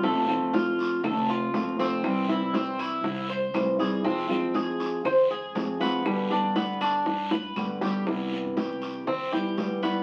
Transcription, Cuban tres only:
X:1
M:4/4
L:1/8
Q:1/4=120
K:C
V:1 name="Cuban tres"
A,2 F2 A F2 C- | C E C E2 c2 _A | C2 _A2 c A2 B,- | B, D B, D2 B2 G |
z2 G2 C G2 B, |]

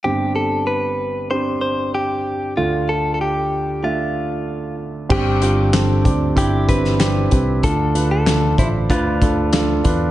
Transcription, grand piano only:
X:1
M:4/4
L:1/8
Q:1/4=95
K:Gmix
V:1 name="Grand piano"
[CDG]3 z [CDG]3 z | [A,DF]3 z [A,De]3 z | [CDG] [CDF] [CDA] [CDG] [CDE] [CDG] [CDG] [CDG] | [DFA] [DFB] [DFA] [DFc] [DFB] [DFA] [DFA] [DFB] |]
V:2 name="Grand piano" clef=bass
[G,,,G,,]8 | [D,,D,]8 | G,,3 z4 z | D,3 z4 z |]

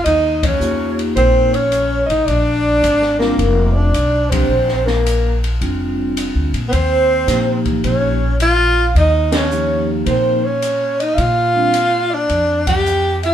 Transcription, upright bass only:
X:1
M:4/4
L:1/8
Q:"Swing" 1/4=108
K:Bb
V:1 name="Upright bass" clef=bass
E,,2 =E,,2 B,,,3 A,,, | B,,,2 _A,,,2 F,,,2 _C,,2 | B,,,4 F,,,2- (3F,,, D,, B,, | E,,2 B,,2 B,,,4 |
E,,4 B,,4 | B,,4 F,,4 |]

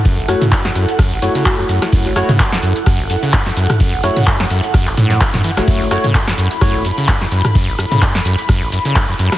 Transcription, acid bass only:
X:1
M:4/4
L:1/16
Q:"Swing 16ths" 1/4=128
K:F#m
V:1 name="Acid bass" clef=bass
F,, F,,, F,, C, F,, F,, F,, z F,, F,,, F,, C, F,, F,, F,, z | F,, F,,, F,, C, F,, F,, F,, z F,, F,,, F,, C, F,, F,, F,, z | F,, F,,, F,, C, F,, F,, F,, z F,, F,,, A,,2 F,, F,, E, F,,, | F,, F,,, F,, C, F,, F,, F,, z F,, F,,, F,, C, F,, F,, F,, z |
F,, F,,, F,, C, F,, F,, F,, z F,, F,,, F,, C, F,, F,, F,, z |]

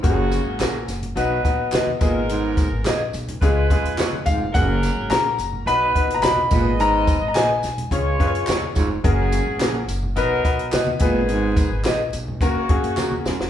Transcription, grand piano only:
X:1
M:4/4
L:1/16
Q:1/4=107
K:F#
V:1 name="Grand piano"
z16 | z12 z2 e2 | f4 a4 b3- b/2 a/2 b4 | a3- a/2 a/2 g8 z4 |
z16 | z16 |]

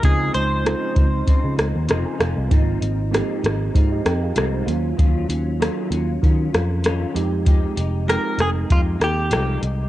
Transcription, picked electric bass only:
X:1
M:4/4
L:1/16
Q:"Swing 16ths" 1/4=97
K:Ab
V:1 name="Picked electric bass" clef=bass
D,,2 D,,3 z D,,2 z D, D,, E,, F,,, z F,,, C,, | A,,,2 A,,,3 z A,,,2 A,,2 F,,2 C,,2 E,,2 | E,,2 E,,3 z E,,2 E,2 F,,4 F,,2- | F,,2 F,,,3 z F,,,2 F,,2 E,,2 C,,2 C,,2 |]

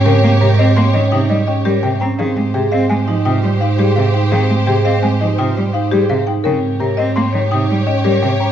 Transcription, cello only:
X:1
M:6/4
L:1/8
Q:1/4=169
K:Ab
V:1 name="Cello" clef=bass
D, B, C, C B, E, C, G, z G, C, C | E, A, C, C A, F, C, G, z G, C, z | E, A, C, C A, F, C, G, z G, C, z | D, z C, C B, E, C, G, z G, C, z |]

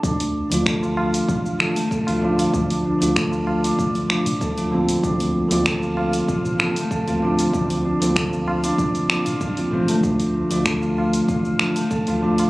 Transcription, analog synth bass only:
X:1
M:4/4
L:1/16
Q:1/4=96
K:Bblyd
V:1 name="Analog synth bass" clef=bass
D,,3 D,,4- D,, A,,,4- A,,, D,,3 | D,,3 D,,4- D,, z4 D,,4 | D,,3 D,,4- D,, A,,,4- A,,, D,,3 | D,,3 D,,4- D,, z4 C,, z A,,, A,,, |
D,,3 D,,4- D,, A,,,4- A,,, D,,3 |]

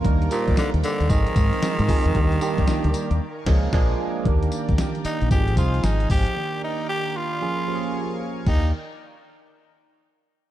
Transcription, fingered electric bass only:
X:1
M:4/4
L:1/16
Q:"Swing 16ths" 1/4=114
K:Eb
V:1 name="Fingered electric bass" clef=bass
E,,2 z D,, z E,, z E,, A,,, z A,, z2 A,, z _F,, | E,,2 z E,, z D,, z E,, z2 _D,,2 B,,,2 z2 | E,,2 z D,, z3 B,,, A,,,2 C,,2 A,,,2 A,,, z | z16 |
E,,2 z12 z2 |]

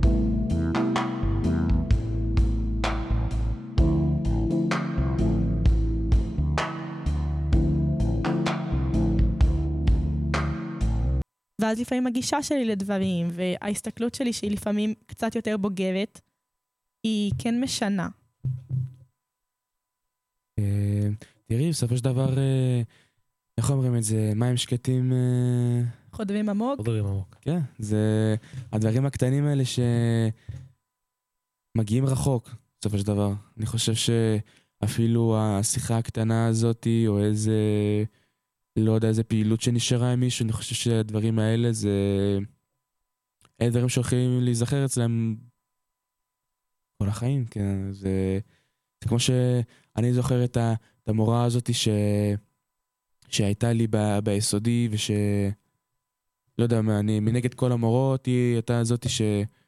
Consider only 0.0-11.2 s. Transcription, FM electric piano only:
X:1
M:4/4
L:1/16
Q:"Swing 16ths" 1/4=64
K:Ddor
V:1 name="FM electric piano"
[C,G,A,B,E]3 [C,G,A,B,E]3 [C,G,A,B,E]8- [C,G,A,B,E]2 | [D,F,A,CE]3 [D,F,A,CE]3 [D,F,A,CE]8- [D,F,A,CE]2 | [D,F,A,CE]3 [D,F,A,CE]3 [D,F,A,CE]8- [D,F,A,CE]2 |]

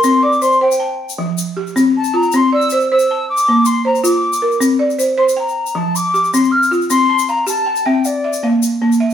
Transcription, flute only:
X:1
M:12/8
L:1/8
Q:3/8=105
K:Cmix
V:1 name="Flute"
c' d' c' g3 z4 a b | c' e'2 e'2 d'2 c' b d'3 | z3 c' b2 a d'2 c' f' z | c'2 b a2 g d2 z4 |]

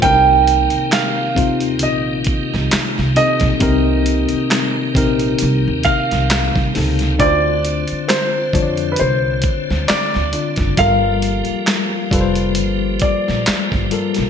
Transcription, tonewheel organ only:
X:1
M:4/4
L:1/8
Q:"Swing 16ths" 1/4=67
K:Cdor
V:1 name="Tonewheel organ"
[E,B,CG]8- | [E,B,CG]8 | [D,CF]8 | [F,B,G]8 |]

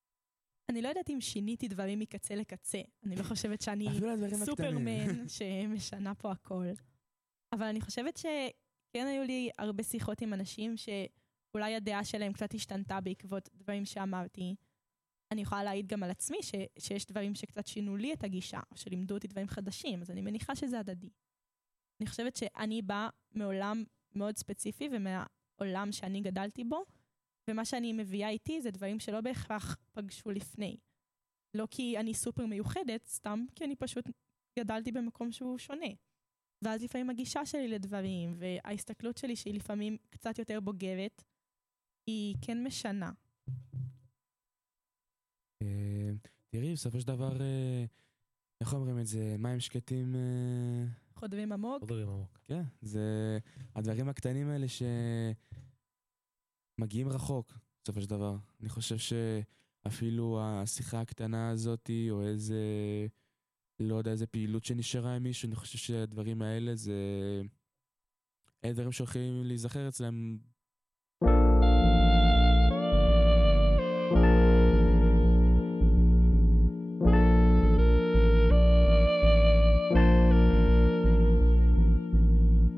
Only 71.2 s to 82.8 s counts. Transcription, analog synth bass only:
X:1
M:4/4
L:1/16
Q:"Swing 16ths" 1/4=83
K:Bb
V:1 name="Analog synth bass" clef=bass
B,,,3 A,,, A,,,2 B,,,2 z G,,, A,,,2 G,,,2 z2 | B,,,3 A,,, A,,,2 B,,,2 z A,,, B,,,2 A,,,2 z2 | B,,,3 A,,, B,,, z A,,,2 B,,,2 A,,, z A,,,3 z | B,,,3 A,,, B,,, z A,,,2 B,,,2 A,,, z A,,,3 z |]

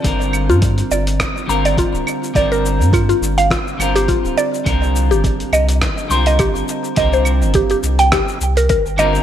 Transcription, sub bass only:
X:1
M:4/4
L:1/16
Q:"Swing 16ths" 1/4=104
K:Gm
V:1 name="Sub bass" clef=bass
G,,,3 G,,2 z G,,,2 z2 G,,,2 z D,,, z2 | G,,,3 G,,2 z G,,,2 z2 G,,,2 z D,,, z2 | C,,3 G,,,2 z C,,2 z2 C,,2 z G,,, z2 | C,,3 G,,,2 z C,,2 z2 C,,2 z G,,,2 z |]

